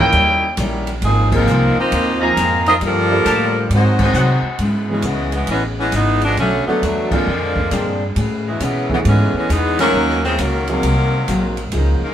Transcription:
Already playing: upright bass G#1, trombone section C#3 F3 A#3, grand piano E3 A#3 C#4 A#4, saxophone section G#3 C#4 F4 A#4, trumpet section E4 C#5 D#5 G5
0.00 grand piano D#4
0.12 upright bass D#2, steel-string acoustic guitar D#3 G3 C#4, kick, ride
0.17 steel-string acoustic guitar E4
0.57 upright bass A#1, steel-string acoustic guitar D#3 G3 C#4 E4, kick, hi-hat pedal, ride
0.87 ride
1.01 upright bass G#1, steel-string acoustic guitar G#2 F3, trombone section D#3 F3 G#3, saxophone section F3 C4 D#4 G#4, kick, ride
1.06 steel-string acoustic guitar A#3 C4
1.31 trombone section D#3 F3 A#3, grand piano F3 A#3 C4 D#4 G#4, kick, crash
1.36 saxophone section F3 C4 D#4 A#4
1.46 upright bass C2, steel-string acoustic guitar G#2 F3, hi-hat pedal
1.50 steel-string acoustic guitar A#3 C4
1.76 trombone section D#3 F3 C4, saxophone section F4, muted upright bass stroke
1.80 saxophone section A#3 D#4 C5
1.92 upright bass D#2, steel-string acoustic guitar G#2 F3 A#3 C4, kick, ride
2.20 grand piano F3 A#3 C4 D#4 F4, trumpet section G#4 C5 F5 A#5
2.36 upright bass F2, steel-string acoustic guitar G#2 F3 A#3 C4, kick, hi-hat pedal, ride
2.66 trombone section F3 C4 D#4, saxophone section C4 F4 A#4 D#5, ride
2.81 upright bass G2, trombone section D3 F3 G3, saxophone section F3 A4 A#4, steel-string acoustic guitar G3 A#3 F4 A4, kick, ride
2.85 saxophone section D4
3.11 grand piano G3 A#3 D4 F4 A4
3.24 upright bass A2, steel-string acoustic guitar G3 A#3, trumpet section G4 A#4 F5 A5, kick, hi-hat pedal, ride
3.28 steel-string acoustic guitar F4 A4
3.70 upright bass G#2, steel-string acoustic guitar G#2 F#3 C4, trombone section D#3 F#3 C4, kick, ride
3.74 saxophone section G#3 D#4 F#4 C5, steel-string acoustic guitar D#4
3.99 trombone section D#3 C4, kick, crash
4.03 trombone section F#3, saxophone section G#3 D#4 F#4 C5
4.13 steel-string acoustic guitar G#2 F#3 C4, upright bass C3, trumpet section F#4 C5 D#5 F#5, hi-hat pedal
4.17 steel-string acoustic guitar D#4
4.42 muted upright bass stroke
4.59 upright bass G#2, steel-string acoustic guitar C#3 G#3, kick, ride
4.63 steel-string acoustic guitar B3 E4
4.89 saxophone section B2 C#3 E3 G#3, grand piano E3 G#3 B3 C#4 G#4
5.02 upright bass C#2, steel-string acoustic guitar C#3 G#3, saxophone section C#3 E3 G#3 B3, kick, hi-hat pedal, ride
5.07 steel-string acoustic guitar B3 E4
5.32 saxophone section C#3 E3 G#3 B3, ride
5.47 upright bass A1, steel-string acoustic guitar C#3, saxophone section E3 G#3 B3 C#4, kick, ride
5.51 steel-string acoustic guitar G#3 B3 E4
5.79 saxophone section E3 G#3 B3 C#4
5.92 upright bass G#1, steel-string acoustic guitar C#3 G#3 B3, saxophone section E3, kick, hi-hat pedal, ride
5.96 saxophone section G#3 B3 D#4, steel-string acoustic guitar E4
6.21 saxophone section F3 G#3 B3 D4, ride
6.37 upright bass B1, steel-string acoustic guitar B2 F#3 A3 D4, saxophone section D3 F#3 A3 C#4, kick, ride
6.66 saxophone section D3 F#3 A3 B3, grand piano F#3 A3 B3 D4 A4, muted upright bass stroke
6.82 upright bass E2, steel-string acoustic guitar B2 F#3 A3 D4, saxophone section B2 D3 F#3 A3, kick, hi-hat pedal, ride
7.11 saxophone section D3 F3 G#3 A#3, grand piano F3 A#3 C4 D4 G#4, kick, crash
7.26 upright bass F2, steel-string acoustic guitar A#2 G#3 C4 D4
7.56 kick
7.71 upright bass G2, steel-string acoustic guitar A#2 G#3 C4 D4, kick, hi-hat pedal, ride
8.15 upright bass A2, steel-string acoustic guitar A3 C#4 G#4 B4, kick, ride
8.48 saxophone section B2 C#3 E3 G#3
8.60 upright bass B2, saxophone section E3 G#3 B3, steel-string acoustic guitar A3 C#4 G#4 B4, kick, hi-hat pedal, ride
8.64 saxophone section C#3
8.90 saxophone section C#3 E3 G#3 B3, grand piano E3 A3 B3 C#4 G#4, kick
9.03 upright bass G#2, steel-string acoustic guitar A3 C#4 G#4 B4, ride
9.08 saxophone section E3 G#3 B3 C#4
9.33 muted upright bass stroke
9.38 saxophone section E3 G#3 B3 C#4
9.49 upright bass E2, saxophone section E3 G#3 B3 D#4, steel-string acoustic guitar A3 C#4 G#4 B4, hi-hat pedal, ride
9.79 saxophone section D#3 F#3 A#3 C#4, snare, ride
9.93 upright bass D#2, steel-string acoustic guitar D#3 A#3 C#4 F#4, grand piano F#3 A#3 C#4 D#4 A#4
10.09 snare
10.23 saxophone section C#3 F3 G#3 C4, snare
10.38 upright bass C#2, saxophone section C#3 D#3 F#3 A#3, steel-string acoustic guitar D#3 A#3 C#4 F#4, kick, hi-hat pedal, ride
10.68 saxophone section C3 D#3 F#3 A#3, grand piano F#3 A#3 C4 D#4 G#4, ride
10.82 upright bass C2, steel-string acoustic guitar G#2 F#3 A#3 C4, kick, ride
11.28 upright bass A#1, steel-string acoustic guitar G#2 F#3 A#3 C4, kick, hi-hat pedal, ride
11.57 ride
11.72 upright bass C#2, steel-string acoustic guitar C#3 F3 A#3, grand piano F3 A#3 C#4 D#4 G#4, kick, ride
11.76 steel-string acoustic guitar D#4
12.01 saxophone section D#3 F3 G#3 A#3, muted upright bass stroke

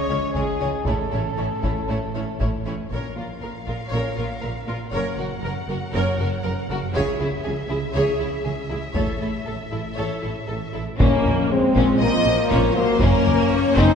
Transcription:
Already playing: french horn section G#3 C#4, trumpet C#5, violin section C#5
0.09 double bass section C#2, cello section C#3, viola section G#3 C#4, violin section C#4 C#5
0.33 double bass section C#2, cello section C#3, viola section G#3 C#4, violin section C#4 G#4 C#5, trumpet G#4, taiko
0.60 double bass section C#2, cello section C#3, viola section G#3 C#4, violin section C#4 C#5
0.85 double bass section A1, cello section A2, french horn section A3 C#4, viola section A3 C#4, violin section E4 A4 C#5, trumpet A4, taiko
1.12 double bass section A1, cello section A2, viola section A3 C#4, violin section E4 C#5
1.37 double bass section A1, cello section A2, viola section A3 C#4, violin section E4 C#5
1.63 double bass section A1, cello section A2, viola section A3 C#4, violin section E4 C#5, taiko
1.89 double bass section A1, cello section A2, viola section A3 C#4, violin section E4 C#5
2.14 double bass section A1, cello section A2, viola section A3 C#4, violin section E4 C#5
2.39 double bass section A1, cello section A2, viola section A3 C#4, violin section E4 C#5, taiko
2.65 double bass section A1, cello section A2, viola section A3 C#4, violin section E4 C#5
2.90 double bass section A#1, timpani A#2, cello section A#2, french horn section A#3 C#4, viola section A#4, violin section C#5 F5, taiko
3.16 double bass section A#1, cello section A#2, violin section F4, viola section A#4
3.41 double bass section A#1, cello section A#2, violin section A#4, viola section A#4
3.66 double bass section A#1, cello section A#2, violin section F4, viola section A#4, taiko
3.91 double bass section A#1, cello section A#2, french horn section A#3 C#4, viola section A#4, violin section C#5
4.16 double bass section A#1, cello section A#2, violin section F4, viola section A#4
4.41 double bass section A#1, cello section A#2, violin section A#4, viola section A#4
4.67 double bass section A#1, cello section A#2, violin section F4, viola section A#4
4.92 double bass section F#1, cello section F#2, french horn section A#3 C#4, viola section A#4, violin section C#5 F#5
5.18 double bass section F#1, cello section F#2, violin section F#4, viola section A#4
5.42 double bass section F#1, cello section F#2, viola section A#4, violin section A#4
5.68 double bass section F#1, cello section F#2, violin section F#4, viola section A#4
5.93 double bass section F#1, cello section F#2, french horn section A#3 C#4, viola section A#4, violin section C#5
6.19 double bass section F#1, cello section F#2, violin section F#4, viola section A#4
6.44 double bass section F#1, cello section F#2, viola section A#4, violin section A#4
6.70 double bass section F#1, cello section F#2, violin section F#4, viola section A#4
6.93 double bass section C#2, cello section C#3, french horn section C#4 E4, viola section G#4, violin section C#5 E5, taiko
7.19 double bass section C#2, cello section C#3, violin section E4, viola section G#4
7.44 double bass section C#2, cello section C#3, viola section G#4, violin section G#4
7.69 double bass section C#2, cello section C#3, violin section E4, viola section G#4
7.93 double bass section C#2, cello section C#3, french horn section C#4 E4, viola section G#4, violin section C#5
8.19 double bass section C#2, cello section C#3, violin section E4, viola section G#4
8.45 double bass section C#2, cello section C#3, violin section G#4, viola section G#4
8.69 double bass section C#2, cello section C#3, violin section E4, viola section G#4
8.95 double bass section A1, cello section A2, french horn section C#4 E4, viola section A4, violin section C#5, taiko
9.20 double bass section A1, cello section A2, violin section E4, viola section A4
9.46 double bass section A1, cello section A2, viola section A4, violin section A4
9.71 double bass section A1, cello section A2, violin section E4, viola section A4
9.96 double bass section A1, cello section A2, french horn section C#4 E4, viola section A4, violin section C#5
10.22 double bass section A1, cello section A2, violin section E4, viola section A4
10.47 double bass section A1, cello section A2, violin section A4, viola section A4
10.73 double bass section A1, cello section A2, violin section E4, viola section A4
10.99 double bass section A#1, timpani A#2, cello section A#2, viola section A#3, french horn section C#4, violin section C#4, taiko
11.25 double bass section A#1, cello section A#2, violin section A#4, taiko low-mid
11.50 viola section G#3, french horn section C4
11.75 double bass section A#1, cello section A#2, violin section C#4, taiko
12.00 double bass section A#1, cello section A#2, viola section F3, french horn section A#3, violin section A#4 D#5
12.26 double bass section A#1, cello section A#2, violin section F4
12.50 double bass section A#1, cello section A#2, violin section C#4 C#5, taiko
12.75 double bass section A#1, cello section A#2, viola section F#3, french horn section A#3, violin section A#4 C5
13.00 double bass section F#1, cello section F#2, viola section A#3, violin section C#4 A#4, french horn section C#4, taiko
13.26 double bass section F#1, cello section F#2, violin section A#4, taiko low-mid
13.51 violin section C#5
13.75 double bass section F#1, cello section F#2, viola section C4, violin section C#4 C5, french horn section D#4, taiko

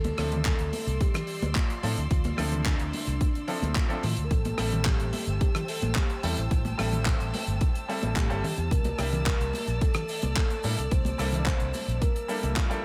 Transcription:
Already playing: fingered electric bass D2, soft synth lead A4, violin section D5 C6 E6
0.04 closed hi-hat, high conga
0.17 fingered electric bass D2, grand piano F3 C4 D4 E4 A4, cross-stick, open hi-hat
0.32 closed hi-hat, low conga
0.45 soft synth lead A4, kick, clap, closed hi-hat
0.59 fingered electric bass D2, closed hi-hat
0.73 open hi-hat, high conga
0.87 fingered electric bass C2, closed hi-hat
1.01 soft synth lead G4, kick, closed hi-hat
1.14 cross-stick, closed hi-hat, low conga
1.27 open hi-hat
1.42 fingered electric bass D2, closed hi-hat, high conga
1.55 soft synth lead F4, kick, clap, closed hi-hat
1.70 closed hi-hat
1.83 fingered electric bass A2, grand piano F3 C4 D4 E4 A4, open hi-hat
1.97 fingered electric bass D2, closed hi-hat
2.11 fingered electric bass D2, soft synth lead F4, kick, closed hi-hat
2.24 closed hi-hat, high conga
2.37 fingered electric bass D2, grand piano F3 C4 D4 E4 A4, soft synth lead D4, cross-stick, open hi-hat
2.52 closed hi-hat, low conga
2.66 kick, clap, closed hi-hat
2.79 fingered electric bass D2, closed hi-hat
2.93 open hi-hat, high conga
3.07 fingered electric bass C2, closed hi-hat
3.21 kick, closed hi-hat
3.35 closed hi-hat
3.47 grand piano F3 C4 D4 E4 A4, open hi-hat
3.62 fingered electric bass D2, closed hi-hat, high conga
3.76 soft synth lead F4, kick, clap, closed hi-hat
3.89 grand piano F3 C4 D4 E4 A4, closed hi-hat
4.03 fingered electric bass A2, open hi-hat, low conga
4.17 fingered electric bass D2, closed hi-hat
4.24 soft synth lead A#4
4.31 fingered electric bass A1, soft synth lead A4, violin section C5 G5 A5, kick, closed hi-hat
4.45 closed hi-hat, high conga
4.57 fingered electric bass A1, grand piano G3 A3 C4 E4 A4, cross-stick, open hi-hat
4.72 closed hi-hat, low conga
4.85 soft synth lead G4, kick, clap, closed hi-hat
5.00 fingered electric bass A1, closed hi-hat
5.13 open hi-hat, high conga
5.27 fingered electric bass G1, closed hi-hat
5.41 soft synth lead G4, kick, closed hi-hat
5.55 cross-stick, closed hi-hat, low conga
5.68 soft synth lead A4, open hi-hat
5.82 fingered electric bass A1, closed hi-hat, high conga
5.95 soft synth lead G4, kick, clap, closed hi-hat
6.10 closed hi-hat
6.23 fingered electric bass E2, grand piano G3 A3 C4 E4 A4, soft synth lead E4, open hi-hat
6.37 fingered electric bass A1, closed hi-hat
6.51 fingered electric bass A1, kick, closed hi-hat
6.65 closed hi-hat, high conga
6.78 fingered electric bass A1, grand piano G3 A3 C4 E4 A4, cross-stick, open hi-hat
6.92 closed hi-hat, low conga
7.06 kick, clap, closed hi-hat
7.20 fingered electric bass A1, closed hi-hat
7.34 open hi-hat, high conga
7.47 fingered electric bass G1, closed hi-hat
7.61 kick, closed hi-hat
7.75 closed hi-hat
7.88 grand piano G3 A3 C4 E4 A4, open hi-hat
8.02 fingered electric bass A1, closed hi-hat, high conga
8.16 fingered electric bass A2, soft synth lead G4, kick, clap, closed hi-hat
8.30 fingered electric bass G1, grand piano G3 A3 C4 E4 A4, closed hi-hat
8.44 muted fingered electric bass stroke, open hi-hat, low conga
8.57 fingered electric bass E2, closed hi-hat
8.71 fingered electric bass C2, soft synth lead A#4, violin section D5, kick, closed hi-hat, cabasa
8.84 closed hi-hat, high conga, cabasa
8.98 fingered electric bass C2, grand piano G3 A#3 D4 E4 G4, cross-stick, open hi-hat, cabasa
9.12 closed hi-hat, low conga, cabasa
9.26 soft synth lead A#4, kick, clap, closed hi-hat, cabasa
9.40 fingered electric bass C2, closed hi-hat, cabasa
9.53 open hi-hat, high conga, cabasa
9.67 fingered electric bass A#1, closed hi-hat, cabasa
9.81 soft synth lead A4, kick, closed hi-hat, cabasa
9.94 cross-stick, closed hi-hat, low conga, cabasa
10.08 open hi-hat, cabasa
10.22 fingered electric bass C2, closed hi-hat, high conga, cabasa
10.36 soft synth lead A4, kick, clap, closed hi-hat, cabasa
10.50 closed hi-hat, cabasa
10.63 fingered electric bass A2, grand piano G3 A#3 D4 E4 A4, open hi-hat, cabasa
10.77 fingered electric bass C2, closed hi-hat, cabasa
10.91 fingered electric bass C2, soft synth lead C5, kick, closed hi-hat, cabasa
11.04 closed hi-hat, high conga, cabasa
11.18 fingered electric bass C2, grand piano G3 A#3 D4 E4 A4, cross-stick, open hi-hat, cabasa
11.32 closed hi-hat, low conga, cabasa
11.40 soft synth lead D5
11.46 soft synth lead C5, kick, clap, closed hi-hat, cabasa
11.60 fingered electric bass C2, closed hi-hat, cabasa
11.74 open hi-hat, high conga, cabasa
11.88 fingered electric bass A#1, closed hi-hat, cabasa
12.01 soft synth lead A#4, kick, closed hi-hat, cabasa
12.16 closed hi-hat, cabasa
12.28 grand piano G3 A#3 D4 E4 A4, open hi-hat, cabasa
12.43 fingered electric bass C2, closed hi-hat, high conga, cabasa
12.56 soft synth lead F4, kick, clap, closed hi-hat, cabasa
12.70 grand piano G3 A#3 D4 E4 A4, closed hi-hat, cabasa

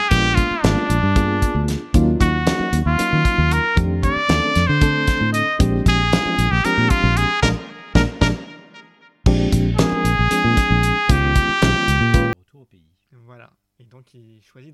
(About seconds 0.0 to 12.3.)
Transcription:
Already playing: muted trumpet G#4
0.09 fingered electric bass A#1, reed electric piano G#3 A#3 B3 D4 F4, muted trumpet G4, kick, closed hi-hat
0.35 muted trumpet F4, kick, closed hi-hat
0.51 muted fingered electric bass stroke
0.62 fingered electric bass G#1, reed electric piano G#3 A#3 B3 D4 F4, muted trumpet D4, snare, closed hi-hat
0.90 fingered electric bass A#1, closed hi-hat
1.03 fingered electric bass G2
1.16 reed electric piano A#3 B3 D4 F4 G#4, kick, closed hi-hat
1.42 kick, closed hi-hat
1.55 fingered electric bass D2
1.68 snare, closed hi-hat
1.94 fingered electric bass D#2, reed electric piano F#3 A#3 C#4 D#4 F4, kick, closed hi-hat
2.20 fingered electric bass D#2, muted trumpet F#4, kick, closed hi-hat
2.46 reed electric piano F#3 A#3 C#4 D#4 F#4, snare, closed hi-hat
2.60 muted fingered electric bass stroke
2.73 fingered electric bass D#2, closed hi-hat
2.86 fingered electric bass D#2, muted trumpet F4
2.99 reed electric piano F#3 A#3 C#4 D#4 F4, muted fingered electric bass stroke, closed hi-hat
3.13 fingered electric bass D#3
3.25 kick, closed hi-hat
3.38 fingered electric bass D#2
3.51 muted trumpet A#4, closed hi-hat
3.76 fingered electric bass F2, reed electric piano D#3 A3 C4 D4 G4, kick, closed hi-hat
4.03 muted trumpet D5, kick, closed hi-hat
4.16 muted fingered electric bass stroke
4.29 fingered electric bass D#2, reed electric piano D#3 A3 C4 D4 A4, snare, closed hi-hat
4.55 fingered electric bass F2, snare, closed hi-hat
4.67 fingered electric bass D3, muted trumpet C5
4.81 reed electric piano D3 A3 C4 D4 A4, kick, closed hi-hat
5.07 kick, snare, closed hi-hat
5.21 fingered electric bass A2
5.33 muted trumpet D#5, closed hi-hat
5.59 fingered electric bass A#1, reed electric piano F3 G#3 C4 D4 G4, kick, closed hi-hat
5.86 fingered electric bass A#1, muted trumpet G#4, kick, closed hi-hat
6.13 reed electric piano F3 G#3 C4 D4 F4, snare, closed hi-hat
6.25 muted fingered electric bass stroke
6.38 fingered electric bass A#1, closed hi-hat
6.51 fingered electric bass A#1, muted trumpet G4
6.65 reed electric piano F3 G#3 C4 D4 G4, muted trumpet A#4, muted fingered electric bass stroke, closed hi-hat
6.78 fingered electric bass A#2
6.90 muted trumpet F4, kick, closed hi-hat
7.03 fingered electric bass A#1
7.17 muted trumpet G#4, closed hi-hat
7.42 fingered electric bass A#1, reed electric piano G#3 A#3 D4, muted trumpet A#4, kick, snare
7.95 fingered electric bass A#1, reed electric piano G#3 A#3 D4, muted trumpet A#4, kick, snare
8.21 fingered electric bass A#1, reed electric piano G#3 A#3 D4, muted trumpet A#4, kick, snare
9.26 fingered electric bass A#1, reed electric piano F3 G#3 C4 D4 G4, kick, crash
9.52 fingered electric bass A#1, kick, closed hi-hat
9.77 reed electric piano F3 G#3 C4 D4 A#4, muted trumpet G#4, snare, closed hi-hat
9.92 muted fingered electric bass stroke
10.05 fingered electric bass A#1, closed hi-hat
10.19 fingered electric bass A#1
10.31 reed electric piano F3 G#3 C4 D4 G#4, muted fingered electric bass stroke, closed hi-hat
10.44 fingered electric bass A#2
10.57 kick, snare, closed hi-hat
10.70 fingered electric bass A#1
10.83 closed hi-hat
11.09 fingered electric bass C#2, reed electric piano D#3 G#3 B3 C#4 F4, muted trumpet G4, kick, closed hi-hat
11.36 kick, closed hi-hat
11.49 muted fingered electric bass stroke
11.62 fingered electric bass B1, reed electric piano D#3 G#3 B3 C#4 F4, snare, closed hi-hat
11.88 fingered electric bass C#2, closed hi-hat
12.01 fingered electric bass A#2
12.13 reed electric piano D#3 G#3 C#4 F4 B4, kick, closed hi-hat

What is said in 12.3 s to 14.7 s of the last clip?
retour au pays. Voilà. Et donc il choisit